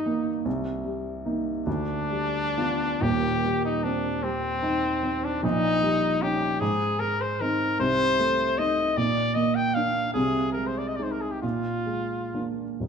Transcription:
Already playing: G1 G2 G3 A#3 D#4
0.06 A#3
0.45 C2
0.85 G3
1.26 A#3 D#4
1.66 D2 D4
2.10 G3
2.58 B3 F4
3.01 D#1 D#2 G4
3.44 G3
3.65 D#4
3.83 C4 D4
4.23 G3 C4
4.63 D#4
5.03 C4
5.24 D4
5.43 A#1 A#2 D#4
5.83 G3
6.22 C#4 D#4 G4
6.60 G#2 G#4
7.00 G#3 A#4
7.21 C5
7.41 C4 D#4 A#4
7.79 C2 C3 C5
8.20 A3
8.58 A3 D#4 D#5
8.97 A#2 D5
9.35 A#3 D#5
9.55 G5
9.74 A#3 D4 F5
10.14 C2 C3 G#4
10.52 A#4
10.57 G#3
10.67 C5
10.78 D5
10.88 D#5
10.96 G#3 D#4 D5
11.03 C5
11.11 A#4
11.21 G#4
11.31 G4
11.42 A#2 F4
11.86 G#3
12.34 A#3 D4
12.80 D#1 D#2 D#4

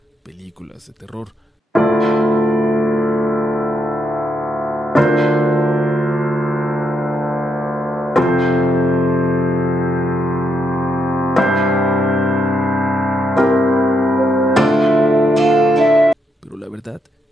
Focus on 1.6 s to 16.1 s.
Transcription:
1.75 D2 A2 E4 F4 A4 D5
4.95 D2 D3 D4 F4 A#4 C5
8.16 F2 C3 C4 F4 A4 C5
11.36 C2 G2 C4 E4 G4 C5
13.37 C4 E4 G4 A#4
14.18 C5
14.56 D2 A2 D3 F3 A3 D4 E4 F4 A4 D5 E5
15.36 D3 F3 A3 D4 A4 F5
15.76 A3 D4 E4 A4 E5

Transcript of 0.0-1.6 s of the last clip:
películas de terror,